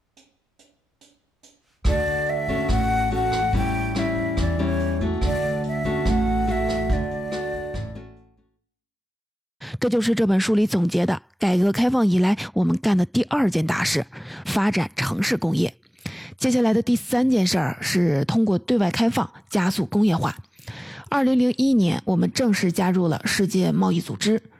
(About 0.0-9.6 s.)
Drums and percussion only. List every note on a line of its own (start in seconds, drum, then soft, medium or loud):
0.17 closed hi-hat soft
0.59 closed hi-hat soft
1.01 closed hi-hat soft
1.43 closed hi-hat soft
1.85 kick medium
1.85 cross-stick medium
1.85 closed hi-hat soft
2.06 closed hi-hat soft
2.26 closed hi-hat soft
2.47 kick soft
2.47 closed hi-hat soft
2.68 kick medium
2.68 cross-stick medium
2.68 closed hi-hat soft
2.90 closed hi-hat soft
3.10 closed hi-hat soft
3.32 kick soft
3.32 cross-stick medium
3.32 closed hi-hat soft
3.53 kick medium
3.53 closed hi-hat soft
3.74 closed hi-hat soft
3.95 cross-stick medium
3.95 closed hi-hat soft
4.16 kick soft
4.16 closed hi-hat soft
4.37 kick medium
4.37 cross-stick medium
4.37 closed hi-hat soft
4.58 closed hi-hat soft
4.79 closed hi-hat soft
5.00 kick soft
5.00 closed hi-hat soft
5.21 kick medium
5.21 cross-stick medium
5.21 closed hi-hat soft
5.43 closed hi-hat soft
5.64 closed hi-hat soft
5.84 kick soft
5.84 closed hi-hat soft
6.05 kick medium
6.05 cross-stick medium
6.05 closed hi-hat soft
6.27 closed hi-hat soft
6.48 closed hi-hat soft
6.68 kick soft
6.68 cross-stick medium
6.68 closed hi-hat soft
6.90 kick medium
6.90 closed hi-hat soft
7.11 closed hi-hat soft
7.32 cross-stick medium
7.32 closed hi-hat soft
7.53 kick soft
7.53 closed hi-hat soft
7.74 kick medium
7.74 cross-stick medium
7.74 closed hi-hat soft
7.95 closed hi-hat soft
8.16 closed hi-hat soft
8.37 kick soft
8.37 closed hi-hat soft